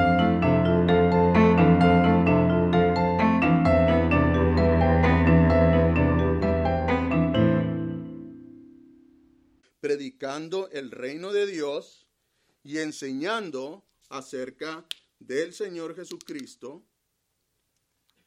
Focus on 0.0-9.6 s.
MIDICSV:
0, 0, Header, 1, 6, 480
1, 0, Start_track
1, 0, Key_signature, 0, "minor"
1, 0, Tempo, 461538
1, 1879, Time_signature, 4, 2, 24, 8
1, 10015, End_track
2, 0, Start_track
2, 0, Title_t, "Grand piano"
2, 0, Program_c, 0, 0
2, 0, Note_on_c, 0, 77, 119
2, 269, Note_off_c, 0, 77, 0
2, 440, Note_on_c, 0, 76, 99
2, 751, Note_off_c, 0, 76, 0
2, 923, Note_on_c, 0, 77, 99
2, 1159, Note_on_c, 0, 81, 85
2, 1232, Note_off_c, 0, 77, 0
2, 1471, Note_off_c, 0, 81, 0
2, 1637, Note_on_c, 0, 77, 86
2, 1864, Note_off_c, 0, 77, 0
2, 1879, Note_on_c, 0, 77, 127
2, 2191, Note_off_c, 0, 77, 0
2, 2353, Note_on_c, 0, 76, 96
2, 2669, Note_off_c, 0, 76, 0
2, 2840, Note_on_c, 0, 77, 96
2, 3080, Note_on_c, 0, 81, 90
2, 3151, Note_off_c, 0, 77, 0
2, 3391, Note_off_c, 0, 81, 0
2, 3557, Note_on_c, 0, 77, 87
2, 3799, Note_on_c, 0, 76, 124
2, 3870, Note_off_c, 0, 77, 0
2, 4111, Note_off_c, 0, 76, 0
2, 4281, Note_on_c, 0, 74, 95
2, 4592, Note_off_c, 0, 74, 0
2, 4761, Note_on_c, 0, 76, 90
2, 5003, Note_on_c, 0, 79, 89
2, 5072, Note_off_c, 0, 76, 0
2, 5312, Note_off_c, 0, 79, 0
2, 5479, Note_on_c, 0, 76, 83
2, 5701, Note_off_c, 0, 76, 0
2, 5717, Note_on_c, 0, 76, 111
2, 6030, Note_off_c, 0, 76, 0
2, 6203, Note_on_c, 0, 74, 80
2, 6512, Note_off_c, 0, 74, 0
2, 6681, Note_on_c, 0, 76, 90
2, 6918, Note_on_c, 0, 79, 86
2, 6992, Note_off_c, 0, 76, 0
2, 7230, Note_off_c, 0, 79, 0
2, 7391, Note_on_c, 0, 76, 72
2, 7635, Note_on_c, 0, 72, 95
2, 7708, Note_off_c, 0, 76, 0
2, 7860, Note_off_c, 0, 72, 0
2, 10015, End_track
3, 0, Start_track
3, 0, Title_t, "French horn"
3, 0, Program_c, 1, 60
3, 0, Note_on_c, 1, 69, 52
3, 124, Note_off_c, 1, 69, 0
3, 198, Note_on_c, 1, 69, 65
3, 366, Note_off_c, 1, 69, 0
3, 441, Note_on_c, 1, 69, 80
3, 608, Note_off_c, 1, 69, 0
3, 680, Note_on_c, 1, 69, 95
3, 847, Note_off_c, 1, 69, 0
3, 918, Note_on_c, 1, 69, 97
3, 1086, Note_off_c, 1, 69, 0
3, 1155, Note_on_c, 1, 69, 96
3, 1324, Note_off_c, 1, 69, 0
3, 1397, Note_on_c, 1, 69, 119
3, 1565, Note_off_c, 1, 69, 0
3, 1638, Note_on_c, 1, 69, 101
3, 1806, Note_off_c, 1, 69, 0
3, 1878, Note_on_c, 1, 69, 109
3, 2046, Note_off_c, 1, 69, 0
3, 2119, Note_on_c, 1, 69, 105
3, 2287, Note_off_c, 1, 69, 0
3, 2361, Note_on_c, 1, 69, 96
3, 2528, Note_off_c, 1, 69, 0
3, 2596, Note_on_c, 1, 69, 94
3, 2765, Note_off_c, 1, 69, 0
3, 2839, Note_on_c, 1, 69, 78
3, 3007, Note_off_c, 1, 69, 0
3, 3074, Note_on_c, 1, 69, 68
3, 3244, Note_off_c, 1, 69, 0
3, 3324, Note_on_c, 1, 69, 56
3, 3490, Note_off_c, 1, 69, 0
3, 3802, Note_on_c, 1, 71, 55
3, 3969, Note_off_c, 1, 71, 0
3, 4038, Note_on_c, 1, 71, 70
3, 4206, Note_off_c, 1, 71, 0
3, 4281, Note_on_c, 1, 71, 74
3, 4448, Note_off_c, 1, 71, 0
3, 4523, Note_on_c, 1, 71, 91
3, 4689, Note_off_c, 1, 71, 0
3, 4760, Note_on_c, 1, 71, 93
3, 4928, Note_off_c, 1, 71, 0
3, 5001, Note_on_c, 1, 71, 97
3, 5169, Note_off_c, 1, 71, 0
3, 5242, Note_on_c, 1, 71, 96
3, 5409, Note_off_c, 1, 71, 0
3, 5479, Note_on_c, 1, 71, 84
3, 5647, Note_off_c, 1, 71, 0
3, 5723, Note_on_c, 1, 71, 95
3, 5890, Note_off_c, 1, 71, 0
3, 5962, Note_on_c, 1, 71, 92
3, 6129, Note_off_c, 1, 71, 0
3, 6196, Note_on_c, 1, 71, 83
3, 6365, Note_off_c, 1, 71, 0
3, 6441, Note_on_c, 1, 71, 81
3, 6608, Note_off_c, 1, 71, 0
3, 6684, Note_on_c, 1, 71, 63
3, 6850, Note_off_c, 1, 71, 0
3, 6925, Note_on_c, 1, 71, 55
3, 7091, Note_off_c, 1, 71, 0
3, 7163, Note_on_c, 1, 71, 49
3, 7330, Note_off_c, 1, 71, 0
3, 10015, End_track
4, 0, Start_track
4, 0, Title_t, "Marimba"
4, 0, Program_c, 2, 12
4, 0, Note_on_c, 2, 72, 99
4, 197, Note_on_c, 2, 64, 94
4, 271, Note_off_c, 2, 72, 0
4, 439, Note_on_c, 2, 62, 105
4, 510, Note_off_c, 2, 64, 0
4, 679, Note_on_c, 2, 65, 92
4, 751, Note_off_c, 2, 62, 0
4, 921, Note_on_c, 2, 69, 110
4, 991, Note_off_c, 2, 65, 0
4, 1163, Note_on_c, 2, 72, 95
4, 1232, Note_off_c, 2, 69, 0
4, 1402, Note_on_c, 2, 60, 90
4, 1472, Note_off_c, 2, 72, 0
4, 1642, Note_on_c, 2, 62, 117
4, 1712, Note_off_c, 2, 60, 0
4, 1881, Note_on_c, 2, 72, 103
4, 1952, Note_off_c, 2, 62, 0
4, 2122, Note_on_c, 2, 64, 85
4, 2192, Note_off_c, 2, 72, 0
4, 2359, Note_on_c, 2, 62, 116
4, 2432, Note_off_c, 2, 64, 0
4, 2597, Note_on_c, 2, 65, 88
4, 2671, Note_off_c, 2, 62, 0
4, 2839, Note_on_c, 2, 69, 109
4, 2910, Note_off_c, 2, 65, 0
4, 3077, Note_on_c, 2, 72, 99
4, 3151, Note_off_c, 2, 69, 0
4, 3315, Note_on_c, 2, 60, 90
4, 3390, Note_off_c, 2, 72, 0
4, 3556, Note_on_c, 2, 62, 119
4, 3630, Note_off_c, 2, 60, 0
4, 3799, Note_on_c, 2, 72, 102
4, 3870, Note_off_c, 2, 62, 0
4, 4038, Note_on_c, 2, 64, 85
4, 4111, Note_off_c, 2, 72, 0
4, 4278, Note_on_c, 2, 62, 115
4, 4351, Note_off_c, 2, 64, 0
4, 4518, Note_on_c, 2, 67, 87
4, 4590, Note_off_c, 2, 62, 0
4, 4757, Note_on_c, 2, 71, 109
4, 4830, Note_off_c, 2, 67, 0
4, 5001, Note_on_c, 2, 72, 86
4, 5070, Note_off_c, 2, 71, 0
4, 5241, Note_on_c, 2, 60, 83
4, 5312, Note_off_c, 2, 72, 0
4, 5481, Note_on_c, 2, 62, 102
4, 5552, Note_off_c, 2, 60, 0
4, 5721, Note_on_c, 2, 72, 84
4, 5792, Note_off_c, 2, 62, 0
4, 5961, Note_on_c, 2, 64, 76
4, 6032, Note_off_c, 2, 72, 0
4, 6197, Note_on_c, 2, 62, 105
4, 6272, Note_off_c, 2, 64, 0
4, 6438, Note_on_c, 2, 67, 85
4, 6510, Note_off_c, 2, 62, 0
4, 6680, Note_on_c, 2, 71, 101
4, 6750, Note_off_c, 2, 67, 0
4, 6920, Note_on_c, 2, 72, 79
4, 6991, Note_off_c, 2, 71, 0
4, 7158, Note_on_c, 2, 60, 76
4, 7231, Note_off_c, 2, 72, 0
4, 7398, Note_on_c, 2, 62, 104
4, 7470, Note_off_c, 2, 60, 0
4, 7640, Note_on_c, 2, 64, 95
4, 7711, Note_off_c, 2, 62, 0
4, 7862, Note_off_c, 2, 64, 0
4, 10015, End_track
5, 0, Start_track
5, 0, Title_t, "Cello"
5, 0, Program_c, 3, 42
5, 201, Note_on_c, 3, 57, 84
5, 380, Note_off_c, 3, 57, 0
5, 438, Note_on_c, 3, 48, 92
5, 619, Note_off_c, 3, 48, 0
5, 919, Note_on_c, 3, 53, 93
5, 1099, Note_off_c, 3, 53, 0
5, 1400, Note_on_c, 3, 57, 121
5, 1579, Note_off_c, 3, 57, 0
5, 1644, Note_on_c, 3, 52, 100
5, 1822, Note_off_c, 3, 52, 0
5, 2120, Note_on_c, 3, 57, 93
5, 2299, Note_off_c, 3, 57, 0
5, 2362, Note_on_c, 3, 48, 89
5, 2541, Note_off_c, 3, 48, 0
5, 2837, Note_on_c, 3, 53, 89
5, 3018, Note_off_c, 3, 53, 0
5, 3317, Note_on_c, 3, 57, 119
5, 3498, Note_off_c, 3, 57, 0
5, 3561, Note_on_c, 3, 52, 104
5, 3740, Note_off_c, 3, 52, 0
5, 4037, Note_on_c, 3, 59, 90
5, 4218, Note_off_c, 3, 59, 0
5, 4278, Note_on_c, 3, 48, 84
5, 4458, Note_off_c, 3, 48, 0
5, 4757, Note_on_c, 3, 55, 77
5, 4938, Note_off_c, 3, 55, 0
5, 5234, Note_on_c, 3, 59, 110
5, 5416, Note_off_c, 3, 59, 0
5, 5475, Note_on_c, 3, 52, 87
5, 5656, Note_off_c, 3, 52, 0
5, 5956, Note_on_c, 3, 59, 73
5, 6137, Note_off_c, 3, 59, 0
5, 6195, Note_on_c, 3, 48, 79
5, 6376, Note_off_c, 3, 48, 0
5, 6672, Note_on_c, 3, 55, 80
5, 6854, Note_off_c, 3, 55, 0
5, 7156, Note_on_c, 3, 59, 99
5, 7337, Note_off_c, 3, 59, 0
5, 7395, Note_on_c, 3, 52, 91
5, 7576, Note_off_c, 3, 52, 0
5, 7634, Note_on_c, 3, 52, 91
5, 7859, Note_off_c, 3, 52, 0
5, 10015, End_track
6, 0, Start_track
6, 0, Title_t, "Cello"
6, 0, Program_c, 4, 42
6, 0, Note_on_c, 4, 41, 102
6, 3660, Note_off_c, 4, 41, 0
6, 3798, Note_on_c, 4, 40, 106
6, 7501, Note_off_c, 4, 40, 0
6, 7638, Note_on_c, 4, 45, 86
6, 7861, Note_off_c, 4, 45, 0
6, 10015, End_track
0, 0, End_of_file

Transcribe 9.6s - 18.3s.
predicando el reino de Dios y enseñando acerca del Señor Jesucristo